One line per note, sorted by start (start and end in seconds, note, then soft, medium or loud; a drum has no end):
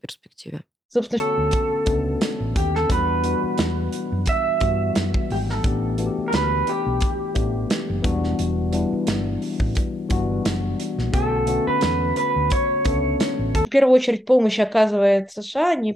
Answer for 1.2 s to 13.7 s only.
1.20 2.91 D3 medium
1.20 1.86 A3 medium
1.20 1.87 B3 medium
1.20 1.88 C#4 medium
1.20 2.91 F#4 medium
1.20 2.60 A4 medium
1.38 1.50 D2 medium
1.51 kick medium
1.51 closed hi-hat medium
1.86 2.15 C#2 medium
1.86 2.66 A3 medium
1.86 2.66 B3 medium
1.86 2.67 C#4 medium
1.86 2.66 D4 medium
1.86 2.67 A4 medium
1.86 kick medium
1.86 closed hi-hat medium
2.21 snare medium
2.21 closed hi-hat medium
2.40 2.53 A1 medium
2.56 2.84 D#2 medium
2.56 2.75 G4 medium
2.56 kick medium
2.56 closed hi-hat medium
2.75 2.91 A4 medium
2.75 snare soft
2.88 3.33 E2 medium
2.88 3.16 E3 medium
2.88 3.16 G3 medium
2.88 3.16 B3 medium
2.88 3.17 D4 medium
2.88 3.17 F#4 medium
2.88 4.29 B4 medium
2.88 kick medium
2.88 closed hi-hat medium
3.23 4.28 E3 medium
3.23 4.29 G3 medium
3.23 4.29 B3 soft
3.23 4.29 D4 medium
3.23 4.30 F#4 medium
3.23 closed hi-hat medium
3.44 muted fingered electric bass stroke soft
3.58 3.87 E2 medium
3.58 snare loud
3.58 closed hi-hat medium
3.93 closed hi-hat medium
4.12 4.25 F#2 medium
4.26 5.34 E5 loud
4.26 kick medium
4.26 closed hi-hat medium
4.60 4.89 G2 medium
4.60 5.40 E3 medium
4.60 5.40 G3 medium
4.60 5.41 B3 medium
4.60 5.41 D4 medium
4.60 5.41 F#4 medium
4.60 kick medium
4.60 closed hi-hat medium
4.95 5.11 F#2 medium
4.95 snare medium
4.95 closed hi-hat medium
5.14 kick medium
5.30 5.58 G#1 medium
5.30 5.37 G4 medium
5.30 open hi-hat soft
5.49 6.27 A4 medium
5.49 snare soft
5.63 6.08 A1 medium
5.63 5.90 E3 medium
5.63 5.91 A3 medium
5.63 5.91 B3 medium
5.63 5.91 D4 medium
5.63 5.92 G4 medium
5.63 kick medium
5.63 closed hi-hat medium
5.97 7.03 E3 medium
5.97 7.03 A3 medium
5.97 7.04 B3 soft
5.97 7.04 D4 medium
5.97 6.06 F#4 soft
5.97 closed hi-hat medium
6.06 7.07 G4 medium
6.18 muted fingered electric bass stroke soft
6.28 6.34 A#4 medium
6.33 6.61 D2 medium
6.33 6.69 B4 medium
6.33 snare loud
6.33 closed hi-hat medium
6.67 8.02 G4 medium
6.67 closed hi-hat medium
6.86 6.99 B1 medium
7.01 kick medium
7.01 closed hi-hat medium
7.34 7.64 A1 medium
7.34 8.01 E3 medium
7.34 8.04 A3 medium
7.34 8.03 B3 medium
7.34 8.03 D4 medium
7.34 8.05 G4 medium
7.34 kick medium
7.34 closed hi-hat medium
7.70 snare loud
7.70 closed hi-hat medium
7.90 8.02 F#1 medium
8.02 8.33 E1 medium
8.02 8.60 E3 medium
8.02 8.60 G3 medium
8.02 8.60 B3 medium
8.02 8.61 D4 medium
8.02 8.61 F#4 medium
8.02 kick medium
8.02 closed hi-hat medium
8.24 snare soft
8.39 8.82 E1 medium
8.39 closed hi-hat medium
8.72 9.78 E3 medium
8.72 9.78 G3 medium
8.72 9.78 B3 medium
8.72 9.79 D4 medium
8.72 9.79 E4 medium
8.72 closed hi-hat medium
8.93 muted fingered electric bass stroke soft
9.07 9.36 G1 medium
9.07 snare loud
9.07 closed hi-hat medium
9.42 open hi-hat soft
9.60 9.73 A1 medium
9.60 kick medium
9.75 kick medium
9.75 closed hi-hat medium
10.09 10.39 G1 medium
10.09 10.89 E3 medium
10.09 10.90 G3 medium
10.09 10.90 B3 medium
10.09 10.90 D4 medium
10.09 10.91 F#4 medium
10.09 kick medium
10.09 closed hi-hat medium
10.45 10.73 F#1 medium
10.45 snare loud
10.45 closed hi-hat medium
10.80 closed hi-hat medium
10.98 11.11 A#1 medium
10.98 snare soft
11.12 11.57 B1 medium
11.12 11.40 D3 medium
11.12 11.40 A3 medium
11.12 11.40 B3 medium
11.12 11.41 C#4 medium
11.12 11.41 F#4 medium
11.12 11.67 A4 medium
11.12 kick loud
11.12 closed hi-hat medium
11.46 12.52 D3 medium
11.46 12.53 A3 medium
11.46 12.53 B3 medium
11.46 12.53 C#4 medium
11.46 12.54 F#4 medium
11.46 closed hi-hat medium
11.67 12.16 B4 medium
11.67 muted fingered electric bass stroke soft
11.81 12.11 E2 medium
11.81 snare medium
11.81 closed hi-hat medium
12.16 12.52 B4 medium
12.16 closed hi-hat medium
12.36 12.49 D2 medium
12.50 13.55 C#5 medium
12.50 kick medium
12.50 closed hi-hat medium
12.84 13.14 C#2 medium
12.84 13.65 A3 medium
12.84 13.65 B3 medium
12.84 13.65 C#4 medium
12.84 13.65 D4 medium
12.84 13.65 A4 medium
12.84 kick medium
12.84 closed hi-hat medium
13.20 snare loud
13.20 closed hi-hat medium
13.39 13.52 A1 medium
13.55 13.65 D#2 medium
13.55 13.65 A4 medium
13.55 kick medium
13.55 closed hi-hat medium